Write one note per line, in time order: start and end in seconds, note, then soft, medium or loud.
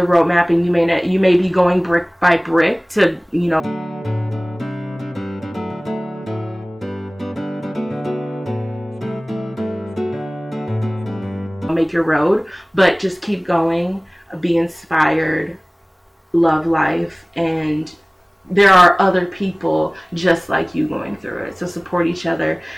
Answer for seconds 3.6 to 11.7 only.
3.60 4.02 D3 medium
3.60 4.01 F#3 medium
3.64 4.01 A3 medium
3.64 4.01 D4 medium
4.04 4.57 A2 medium
4.04 4.28 F#3 medium
4.04 4.28 A3 medium
4.04 4.28 D4 medium
4.31 4.55 F#3 soft
4.31 4.55 A3 medium
4.31 4.56 D4 medium
4.60 5.13 C3 medium
4.60 4.97 G3 medium
4.60 4.97 C4 medium
4.60 4.97 D4 medium
4.99 5.10 G3 medium
4.99 5.10 C4 medium
4.99 5.10 D4 medium
5.15 5.68 G2 medium
5.15 5.38 G3 medium
5.15 5.39 C4 medium
5.15 5.39 D4 medium
5.42 5.51 G3 soft
5.42 5.51 C4 medium
5.42 5.51 D4 medium
5.54 5.79 F#3 medium
5.54 5.79 A3 medium
5.54 5.79 E4 medium
5.70 6.23 D3 medium
5.85 6.22 F#3 medium
5.85 6.22 A3 medium
5.85 6.22 E4 medium
6.26 6.78 A2 medium
6.26 6.61 F#3 medium
6.26 6.62 A3 medium
6.26 6.62 E4 medium
6.81 7.33 G2 medium
6.81 7.07 G3 medium
6.81 7.07 B3 medium
6.81 7.07 D4 medium
7.19 7.30 G3 medium
7.19 7.31 B3 medium
7.19 7.31 D4 medium
7.36 7.88 D3 medium
7.36 7.59 G3 medium
7.36 7.59 B3 medium
7.36 7.60 D4 medium
7.62 7.71 G3 medium
7.62 7.72 B3 medium
7.62 7.72 D4 medium
7.75 7.99 A3 medium
7.75 8.00 B3 medium
7.75 8.00 F#4 medium
7.90 8.43 D3 medium
8.05 8.42 A3 medium
8.05 8.42 B3 medium
8.05 8.42 F#4 medium
8.46 8.99 A2 medium
8.46 8.97 A3 medium
8.46 8.97 B3 medium
8.46 8.97 F#4 medium
9.01 9.54 C3 medium
9.01 9.18 G3 medium
9.01 9.18 A3 medium
9.01 9.18 E4 medium
9.28 9.52 G3 medium
9.28 9.52 A3 medium
9.28 9.52 E4 medium
9.57 10.10 G2 medium
9.57 9.94 G3 medium
9.57 9.94 A3 medium
9.57 9.94 E4 medium
9.96 10.48 A3 medium
9.96 10.48 C4 medium
9.96 10.49 F#4 medium
10.12 10.65 D3 medium
10.52 10.76 A3 medium
10.52 10.76 C4 medium
10.52 10.76 F#4 medium
10.68 11.20 A2 medium
10.82 11.05 A3 medium
10.82 11.05 C4 medium
10.82 11.05 F#4 medium
11.06 11.44 G3 medium
11.06 11.45 B3 medium
11.06 11.45 D4 medium
11.22 11.69 G2 medium
11.62 11.69 G3 medium
11.62 11.69 B3 medium
11.62 11.69 D4 medium